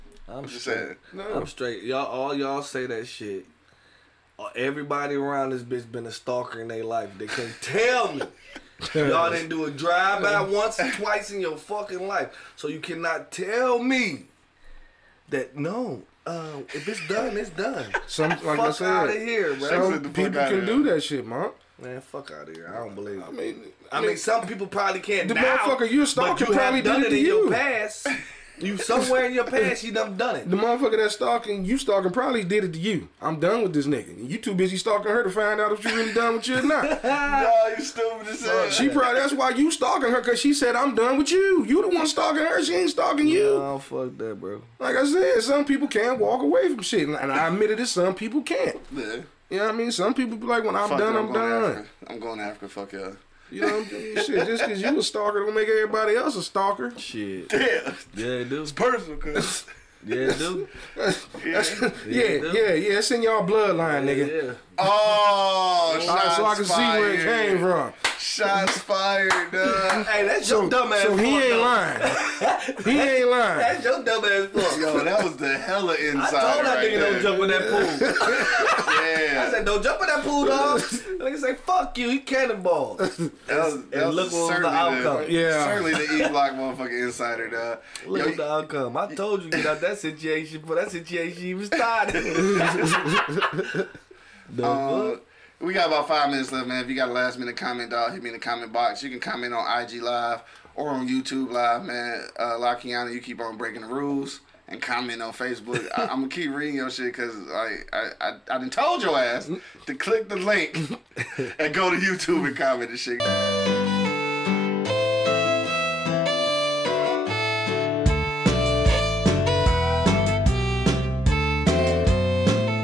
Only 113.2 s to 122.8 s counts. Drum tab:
HH |--------|--------|--------|x-xxx-x-|
SD |--------|--------|--------|--o---o-|
BD |--------|--------|--------|o---o---|

HH |x-xxx-x-|x-xxx-x-|
SD |--o---o-|--o---o-|
BD |o---o---|o---o---|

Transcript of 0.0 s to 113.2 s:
I'm Just straight. saying. no. I'm straight. Y'all, all y'all say that shit. Uh, Everybody around this bitch been a stalker in their life. They can tell me. Y'all didn't do a drive by once or twice in your fucking life. So you cannot tell me that no. Uh, if it's done, it's done. Some like I Fuck said, out of here, bro. some Get people can do that shit, man. Man, fuck out of here. I don't believe it. I mean, I mean, some people probably can't The now, motherfucker you but stalking you probably have done did it it in to your past. You somewhere in your past, you done done it. The motherfucker that's stalking you stalking probably did it to you. I'm done with this nigga. You too busy stalking her to find out if she really done with you or not. No, you stupid as hell. She probably that's why you stalking her because she said I'm done with you. You the one stalking her. She ain't stalking you. Oh fuck that, bro. Like I said, some people can't walk away from shit, and I admitted it. Some people can't. Yeah. You know what I mean? Some people be like, when I'm Fuck done, I'm to done. Africa. I'm going to Africa. Fuck y'all. You know what I'm saying? Shit, just because you a stalker don't make everybody else a stalker. Shit. Damn. Yeah, it do. It's Personal, cuz. Yeah, it do. yeah. Yeah, yeah, yeah. It's in y'all bloodline, nigga. Yeah. Oh, All right, shots so I can see where it came from. Shots fired, dog. Hey, that's So, your dumb ass. so he fuck, ain't though. lying. He ain't lying. That's your dumb ass fuck. Yo, that was the hella inside. I told that right nigga there. don't jump in that pool. Yeah. I said, don't jump in that pool, dog. The nigga say, fuck you, he cannonball. That was, that And was look what was the certainly outcome. Yeah. Certainly the E Block motherfucking insider, dog. Look Yo, at the outcome. I told you get out that situation before that situation even started. the Uh, fuck? We got about five minutes left, man. If you got a last minute comment, dog, hit me in the comment box. You can comment on IG Live or on YouTube Live, man. Uh, Lakiana, you keep on breaking the rules and comment on Facebook. I, I'm gonna keep reading your shit because I, I I I done told your ass to click the link and go to YouTube and comment and shit.